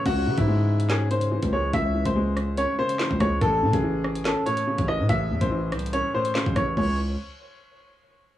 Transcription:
<<
  \new Staff \with { instrumentName = "Upright piano" } { \time 4/4 \key cis \minor \tempo 4 = 143 fis'8. e'4~ e'16 gis'8 bis'4 cis''8 | e''8. bis'4~ bis'16 cis''8 bis'4 cis''8 | a'8. gis'4~ gis'16 a'8 cis''4 dis''8 | e''8. bis'4~ bis'16 cis''8 bis'4 cis''8 |
cis''8 r2. r8 | }
  \new Staff \with { instrumentName = "Felt piano" } { \clef bass \time 4/4 \key cis \minor cis8 e8 gis4 cis'8 cis8 e8 gis8 | cis8 e8 gis4 cis'8 cis8 e8 gis8 | a,8 cis8 e4 cis'8 a,8 cis8 e8 | a,4 e4 cis'8 a,8 cis8 e8 |
<cis e gis cis'>8 r2. r8 | }
  \new Staff \with { instrumentName = "808-style bass" } { \clef bass \time 4/4 \key cis \minor cis,8 cis16 gis,2~ gis,8 cis,8. | cis,8. cis,4. r4 cis,16 cis,8 | a,,8 a,16 a,,4. r4 a,,8 a,16 | a,,8 e,16 a,,8. bis,,8. r4 a,,16 a,,8 |
cis,4 r2. | }
  \new DrumStaff \with { instrumentName = "Drums" } \drummode { \time 4/4 <cymc hh bd>8. <hh bd>16 r8. hh16 <hc hh sn>8 hh16 hh16 r16 <hh bd>8. | <hh bd>8. <hh bd>16 r8 <hh ss>8 hh8. hh16 <hc sn>16 bd16 <hh bd ss>8 | <hh bd>8. <hh bd>16 r8 ss16 hh16 <hc hh sn>8 hh16 hh16 r16 <hh bd>16 ss8 | <hh bd>8. <hh bd>16 \tuplet 3/2 { r16 r16 r16 <hh ss>16 hh16 hh16 } hh8. hh16 <hc sn>16 bd16 <hh bd ss>8 |
<cymc bd>4 r4 r4 r4 | }
>>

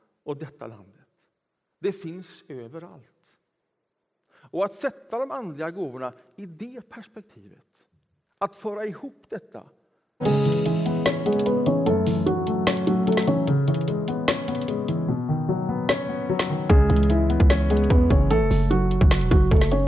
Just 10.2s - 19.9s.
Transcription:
<<
  \new Staff \with { instrumentName = "Felt piano" } { \time 4/4 \key cis \minor \tempo 4 = 149 <gis gis'>4 <e e'>4. <gis gis'>8 <b b'>8 <cis' cis''>8 | <a a'>4 <fis fis'>4. <fis fis'>8 <a a'>8 <cis' cis''>8 | r1 | r1 |
<gis gis'>4 <e e'>4. <gis gis'>8 <b b'>8 <cis' cis''>8 | <a a'>4 <fis fis'>4. <fis fis'>8 <a a'>8 <cis' cis''>8 | }
  \new Staff \with { instrumentName = "Grand piano" } { \clef bass \time 4/4 \key cis \minor cis8 e8 gis8 b8 cis'8 b8 gis8 e8 | fis,8 e8 fis8 a8 cis'8 a8 fis8 e8 | cis8 e8 gis8 b8 cis'8 b8 gis8 e8 | b,8 dis8 fis8 b8 cis'8 b8 fis8 dis8 |
cis8 e8 gis8 b8 cis'8 b8 gis8 e8 | r1 | }
  \new Staff \with { instrumentName = "808-style bass" } { \clef bass \time 4/4 \key cis \minor r1 | r1 | r1 | r1 |
cis,8 cis,4~ cis,16 cis,4~ cis,16 e,8 fis,,8 | a,,16 fis,,16 fis,,4~ fis,,16 fis,,8 e,,16 fis,,8 fis,,4 | }
  \new DrumStaff \with { instrumentName = "Drums" } \drummode { \time 4/4 \tuplet 3/2 { <cymc hh>16 r16 r16 hh16 hh16 hh16 } hh8 hh8 \tuplet 3/2 { <hh sn>16 r16 r16 hh16 hh16 hh16 } hh8 hh8 | hh8 hho8 hh8 hh8 <hh sn>16 hh16 hh8 hh32 hh32 <hh sn>32 hh32 hh8 | \tuplet 3/2 { hh16 r16 r16 hh16 hh16 hh16 } hh8 hh8 \tuplet 3/2 { <hh sn>16 r16 r16 hh16 hh16 hh16 } hh8 hh8 | r4 r4 sn4 r16 sn8. |
\tuplet 3/2 { <hh bd>16 r16 r16 hh16 hh16 hh16 } hh8 hh16 bd16 \tuplet 3/2 { <hh sn>16 r16 r16 hh16 hh16 hh16 } <hh bd>8 <hh bd>8 | hh8 hho8 hh8 hh16 bd16 <hh sn>16 hh16 <hh bd>8 <hh bd>32 hh32 <hh sn>32 hh32 hh8 | }
>>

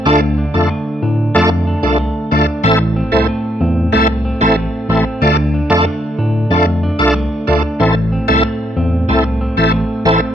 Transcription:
<<
  \new Staff \with { instrumentName = "Tonewheel organ" } { \time 4/4 \key a \minor \tempo 4 = 93 <a d' f' a'>16 r8 <a d' f' a'>16 r4 <a d' f' a'>16 r8 <a d' f' a'>16 r8 <a d' f' a'>16 r16 | <a c' e' a'>16 r8 <a c' e' a'>16 r4 <a c' e' a'>16 r8 <a c' e' a'>16 r8 <a c' e' a'>16 r16 | <a d' f' a'>16 r8 <a d' f' a'>16 r4 <a d' f' a'>16 r8 <a d' f' a'>16 r8 <a d' f' a'>16 r16 | <a c' e' a'>16 r8 <a c' e' a'>16 r4 <a c' e' a'>16 r8 <a c' e' a'>16 r8 <a c' e' a'>16 r16 | }
  \new Staff \with { instrumentName = "Clean electric guitar" } { \time 4/4 \key a \minor d8 d'8 a8 d'8 a8 d'8 a8 d'8 | a,8 c'8 a8 c'8 a8 c'8 a8 c'8 | d8 d'8 a8 d'8 a8 d'8 a8 d'8 | a,8 c'8 a8 c'8 a8 c'8 a8 c'8 | }
  \new Staff \with { instrumentName = "Tine electric piano" } { \clef bass \time 4/4 \key a \minor d,8. f,16 r8 a,8 f,8. c,8 r16 d,16 r16 | a,,8. c,16 r8 e,8 c,8. a,,8 r16 a,,16 r16 | d,8. f,16 r8 a,8 f,8. c,8 r16 d,16 r16 | a,,8. c,16 r8 e,8 c,8. a,,8 r16 a,,16 r16 | }
>>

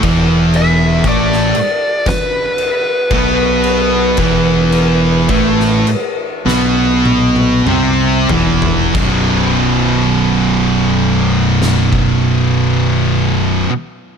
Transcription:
<<
  \new Staff \with { instrumentName = "Lead electric guitar" } { \time 4/4 \key e \minor \tempo 4 = 51 r8 e''8 d''4 b'2~ | b'2. r4 | r1 | }
  \new Staff \with { instrumentName = "Distorted electric guitar" } { \clef bass \time 4/4 \key e \minor <e, e>4 <a, a>8 r4. <b, b>4 | <e, e>4 <a, a>8 r8 <b, b>4 <c c'>8 <e, e>8 | <b,, fis, b,>1 | }
  \new Staff \with { instrumentName = "Distorted electric guitar" } { \clef bass \time 4/4 \key e \minor <e, e>4 <a, a>8 r4. <b, b>4 | <e, e>4 <a, a>8 r8 <b, b>4 <c c'>8 <e, e>8 | <b,, fis, b,>1 | }
  \new Staff \with { instrumentName = "Distorted electric guitar" } { \clef bass \time 4/4 \key e \minor <e, e>4 <a, a>8 r4. <b, b>4 | <e, e>4 <a, a>8 r8 <b, b>4 <c c'>8 <e, e>8 | <b,, fis, b,>1 | }
  \new Staff \with { instrumentName = "Fingered electric bass" } { \clef bass \time 4/4 \key e \minor e,,4 a,,8 r4. b,,4 | e,,4 a,,8 r8 b,,4 c,8 e,,8 | b,,,1 | }
  \new DrumStaff \with { instrumentName = "Drums" } \drummode { \time 4/4 <cymc bd>8 cymc8 <cymc bd>16 sn16 cymc8 <cymc bd sn>8 cymc8 <cymc bd>8 cymc8 | <cymc bd>8 cymc8 <cymc bd>16 sn16 cymc8 sn8 tommh16 tommh16 toml8 tomfh16 tomfh16 | <cymc bd>4 r4 sn16 bd8. r4 | }
>>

